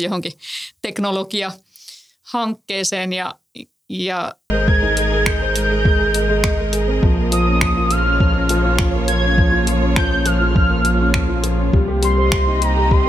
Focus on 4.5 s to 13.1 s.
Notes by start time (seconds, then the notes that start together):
Already playing: G#1 G#3 D#4 G#4 A#4 C5 D#5 G6
4.53 C5
4.67 G#3 G#6, kick
4.83 D#4
4.97 G#3, closed hi-hat
5.12 G#4
5.26 G#3 G6, finger snap, kick
5.42 C5
5.56 G#3, closed hi-hat
5.70 G#4
5.85 G#3, kick
5.99 G#4
6.14 G#3, closed hi-hat
6.29 G#3
6.44 D#5, finger snap, kick
6.58 G#3
6.73 G#4, closed hi-hat
6.88 C4
7.03 A#1 F3 A#3, kick
7.15 A#3 F4
7.32 F3 D#6, closed hi-hat
7.46 C#4
7.61 F3, finger snap, kick
7.77 F4
7.88 F3 C#5 F6, closed hi-hat
8.06 C#4
8.20 F3, kick
8.35 C#4
8.49 F3, closed hi-hat
8.65 F4
8.79 F3, finger snap, kick
8.94 A#3
9.08 F3 G#6, closed hi-hat
9.23 C#4
9.38 F3, kick
9.52 F4
9.67 F3, closed hi-hat
9.82 C#4
9.96 F3 G6, finger snap, kick
10.11 C#4
10.26 F3 F6, closed hi-hat
10.41 F4
10.55 F3, kick
10.69 A#3
10.84 F3, closed hi-hat
10.99 C#4
11.14 F3, finger snap, kick
11.28 F4
11.44 F3, closed hi-hat
11.58 C#4
11.73 C2 C3 G3, kick
11.88 G4
12.00 G3 C4, closed hi-hat
12.04 C6
12.17 C5
12.23 D#5
12.32 G3 G4, finger snap, kick
12.47 D#4
12.61 G3 A#5, closed hi-hat
12.77 G4
12.91 G3 C6, kick